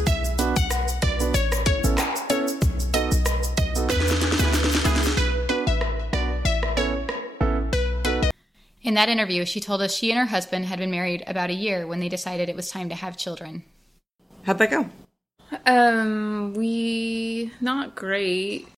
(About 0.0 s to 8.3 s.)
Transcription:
0.07 0.52 B1 loud
0.07 0.22 E5 medium
0.07 kick loud
0.07 shaker medium
0.24 shaker medium
0.39 0.53 B3 medium
0.39 0.53 D4 medium
0.39 0.53 F#4 medium
0.39 0.53 B4 medium
0.39 closed hi-hat medium
0.39 shaker medium
0.56 0.98 B1 loud
0.56 0.68 F#5 medium
0.56 kick medium
0.56 shaker medium
0.70 cross-stick loud
0.70 shaker medium
0.88 shaker medium
1.02 1.31 B1 loud
1.02 1.10 F#4 soft
1.02 1.10 B4 medium
1.02 1.18 D5 medium
1.02 kick medium
1.02 cross-stick loud
1.02 closed hi-hat medium
1.02 shaker soft
1.20 1.32 B3 medium
1.20 1.32 D4 medium
1.20 1.32 F#4 medium
1.20 1.32 B4 medium
1.20 shaker medium
1.34 1.80 A1 loud
1.34 1.49 C#5 medium
1.34 shaker medium
1.52 cross-stick loud
1.52 shaker medium
1.66 1.73 E4 soft
1.66 1.73 A4 medium
1.66 1.81 C#5 medium
1.66 kick medium
1.66 closed hi-hat medium
1.66 shaker medium
1.84 1.97 A1 medium
1.84 1.95 B3 medium
1.84 1.95 C#4 medium
1.84 1.95 E4 medium
1.84 1.95 A4 medium
1.84 shaker medium
1.98 cross-stick loud
1.98 clap loud
1.98 shaker medium
2.16 shaker medium
2.30 2.44 B3 medium
2.30 2.44 C#4 medium
2.30 2.44 E4 medium
2.30 2.44 A4 medium
2.30 2.45 C#5 medium
2.30 closed hi-hat medium
2.30 shaker medium
2.48 shaker medium
2.62 3.08 B1 loud
2.62 kick loud
2.62 shaker medium
2.80 shaker medium
2.94 3.08 B3 medium
2.94 3.08 D#4 medium
2.94 3.08 F#4 medium
2.94 3.08 A4 medium
2.94 3.09 D#5 medium
2.94 closed hi-hat medium
2.94 shaker medium
3.12 3.54 B1 loud
3.12 shaker medium
3.26 cross-stick loud
3.26 shaker medium
3.43 shaker medium
3.57 3.87 B1 loud
3.57 3.65 F#4 soft
3.57 3.65 B4 soft
3.57 3.73 D#5 medium
3.57 kick medium
3.57 closed hi-hat medium
3.57 shaker soft
3.57 shaker medium
3.75 3.87 B3 medium
3.75 3.87 D#4 medium
3.75 3.87 F#4 medium
3.75 3.87 A4 medium
3.75 shaker medium
3.90 4.35 E2 loud
3.90 4.05 B4 loud
3.90 kick medium
3.90 snare medium
3.90 shaker medium
4.00 snare medium
4.08 snare medium
4.08 shaker medium
4.21 4.29 G#4 soft
4.21 4.29 B4 soft
4.21 snare medium
4.21 closed hi-hat medium
4.21 shaker medium
4.32 snare medium
4.39 4.81 D2 medium
4.39 4.51 B3 medium
4.39 4.51 E4 medium
4.39 4.51 G#4 medium
4.39 4.51 B4 medium
4.39 snare medium
4.39 shaker medium
4.53 snare medium
4.53 shaker medium
4.64 snare medium
4.71 snare loud
4.71 shaker medium
4.85 5.14 C#2 medium
4.85 5.00 B3 medium
4.85 5.00 E4 medium
4.85 5.00 G#4 medium
4.85 5.00 B4 medium
4.85 snare medium
4.85 closed hi-hat medium
4.85 shaker medium
4.96 snare loud
5.03 snare medium
5.03 shaker medium
5.17 5.46 B1 loud
5.17 5.32 B4 loud
5.49 5.63 B3 medium
5.49 5.63 D4 medium
5.49 5.64 F#4 medium
5.49 5.64 B4 medium
5.67 6.09 A1 medium
5.67 5.94 E5 medium
5.81 cross-stick medium
6.13 6.42 B1 loud
6.13 6.27 B3 medium
6.13 6.27 D4 medium
6.13 6.27 F#4 medium
6.13 6.27 B4 medium
6.13 6.40 D5 medium
6.13 cross-stick medium
6.45 7.05 A1 loud
6.45 6.60 E5 medium
6.63 cross-stick medium
6.77 6.91 B3 medium
6.77 6.91 C#4 medium
6.77 6.91 E4 medium
6.77 6.91 A4 medium
6.77 6.92 C#5 medium
7.09 cross-stick medium
7.40 7.70 A1 medium
7.40 7.55 B3 medium
7.40 7.55 C#4 medium
7.40 7.55 E4 medium
7.40 7.55 A4 loud
7.73 8.18 B1 loud
7.73 7.88 B4 loud
8.04 8.19 B3 medium
8.04 8.19 D#4 medium
8.04 8.19 F#4 medium
8.04 8.19 A4 medium
8.04 8.20 B4 medium
8.04 closed hi-hat medium
8.22 8.31 B1 medium
8.22 8.31 D#5 medium

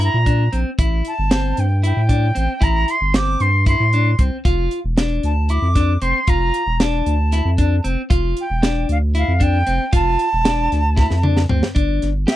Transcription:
0.00 0.17 E4 medium
0.00 0.57 A#5 medium
0.00 closed hi-hat medium
0.14 0.49 A#2 medium
0.26 0.43 D4 medium
0.26 kick medium
0.26 closed hi-hat soft
0.52 0.65 A#1 medium
0.52 0.69 C4 medium
0.52 closed hi-hat medium
0.79 1.02 A1 loud
0.79 1.13 E4 medium
0.79 kick loud
0.79 closed hi-hat medium
1.05 1.61 A5 medium
1.05 closed hi-hat medium
1.19 1.54 G1 loud
1.31 1.65 C4 medium
1.31 snare loud
1.31 closed hi-hat medium
1.57 1.93 G2 medium
1.57 1.84 G5 medium
1.57 closed hi-hat medium
1.83 2.00 E4 medium
1.83 2.64 G5 medium
1.83 closed hi-hat medium
1.97 2.32 A2 medium
2.09 2.26 D4 medium
2.09 kick medium
2.09 closed hi-hat medium
2.35 2.48 A1 medium
2.35 2.52 C4 medium
2.35 closed hi-hat medium
2.61 2.85 A1 loud
2.61 2.95 E4 medium
2.61 2.91 A#5 medium
2.61 kick medium
2.61 closed hi-hat medium
2.88 3.17 C6 medium
2.88 closed hi-hat medium
3.01 3.36 G1 medium
3.14 3.48 C4 medium
3.14 3.42 D6 medium
3.14 snare loud
3.14 closed hi-hat medium
3.40 3.76 G2 medium
3.40 3.67 C6 medium
3.40 closed hi-hat medium
3.66 3.83 E4 medium
3.66 4.22 C6 medium
3.66 kick medium
3.66 closed hi-hat medium
3.80 4.15 A2 medium
3.93 4.10 D4 medium
3.93 closed hi-hat medium
4.19 4.30 C2 medium
4.19 4.37 C4 medium
4.19 kick medium
4.19 closed hi-hat medium
4.45 4.69 F1 loud
4.45 4.79 F4 medium
4.45 kick medium
4.45 closed hi-hat medium
4.71 closed hi-hat medium
4.84 5.20 E1 loud
4.97 5.31 D4 medium
4.97 snare medium
4.97 closed hi-hat medium
5.23 5.59 D2 medium
5.23 5.51 A5 medium
5.23 closed hi-hat medium
5.49 5.67 E4 medium
5.49 6.03 D6 medium
5.49 closed hi-hat medium
5.62 5.98 F2 medium
5.75 5.92 D4 medium
5.75 kick medium
5.75 snare soft
5.75 closed hi-hat medium
6.02 6.14 F1 medium
6.02 6.19 C4 medium
6.02 6.30 C6 medium
6.02 closed hi-hat medium
6.27 6.52 F1 loud
6.27 6.62 F4 medium
6.27 6.83 A#5 medium
6.27 kick medium
6.27 closed hi-hat medium
6.54 closed hi-hat medium
6.67 7.02 E1 medium
6.80 7.14 D4 medium
6.80 7.85 A5 medium
6.80 snare medium
6.80 closed hi-hat medium
7.06 7.42 D2 medium
7.06 closed hi-hat medium
7.32 7.50 E4 medium
7.32 snare soft
7.32 closed hi-hat medium
7.45 7.81 F2 medium
7.58 7.75 D4 medium
7.58 kick medium
7.58 closed hi-hat medium
7.84 7.97 F1 medium
7.84 8.01 C4 medium
7.84 closed hi-hat medium
8.10 8.34 F1 medium
8.10 8.44 F4 medium
8.10 kick loud
8.10 closed hi-hat medium
8.37 8.87 G5 medium
8.37 closed hi-hat medium
8.50 8.85 E1 medium
8.62 8.96 D4 medium
8.62 snare loud
8.62 closed hi-hat medium
8.89 9.24 D2 medium
8.89 8.97 F5 medium
8.89 closed hi-hat medium
9.15 9.32 E4 medium
9.15 9.43 F5 medium
9.15 closed hi-hat medium
9.28 9.64 F2 medium
9.40 9.57 D4 medium
9.40 9.94 G5 loud
9.40 kick medium
9.40 closed hi-hat medium
9.67 9.79 F1 medium
9.67 9.84 C4 medium
9.67 closed hi-hat medium
9.93 10.17 F1 loud
9.93 10.27 F4 medium
9.93 11.47 A5 medium
9.93 kick loud
9.93 closed hi-hat medium
10.19 closed hi-hat medium
10.33 10.68 E1 loud
10.45 10.79 D4 medium
10.45 snare loud
10.45 closed hi-hat medium
10.72 11.07 D2 medium
10.72 snare soft
10.72 closed hi-hat medium
10.96 11.14 E4 medium
10.96 kick medium
10.96 snare medium
11.10 11.46 F2 medium
11.10 snare soft
11.23 11.41 D4 medium
11.23 mid tom medium
11.37 snare medium
11.49 11.62 D2 medium
11.49 11.67 C4 medium
11.49 floor tom medium
11.63 snare medium
11.75 12.00 G1 medium
11.75 12.09 D4 medium
11.75 kick medium
11.75 closed hi-hat medium
12.02 12.26 G1 medium
12.02 snare soft
12.02 closed hi-hat medium
12.27 12.36 G4 medium
12.27 12.36 E5 medium
12.27 snare loud
12.27 closed hi-hat medium

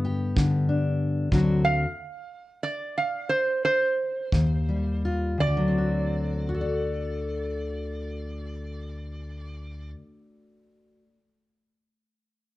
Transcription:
0.00 1.29 G2 medium
0.00 0.35 D3 medium
0.00 1.29 B3 medium
0.05 1.28 G4 medium
0.36 1.31 D3 medium
0.36 kick medium
0.69 1.29 D4 medium
1.31 1.83 D2 medium
1.31 1.84 D3 medium
1.31 1.65 F#3 medium
1.31 1.84 C4 medium
1.31 1.85 F#4 medium
1.31 kick medium
1.64 2.60 F5 medium
2.63 2.95 D5 medium
2.98 3.29 F5 medium
3.29 3.62 C5 medium
3.65 5.01 C5 medium
4.32 5.37 D#2 medium
4.32 kick medium
4.69 5.37 G3 medium
5.05 5.37 F4 medium
5.38 9.92 D2 medium
5.38 9.90 D5 loud
5.47 10.01 D3 medium
5.57 6.48 F#3 medium
5.68 6.54 C4 medium
5.78 6.49 F#4 soft
6.49 11.03 F#4 medium
6.54 11.08 A4 medium
6.61 11.15 D5 medium

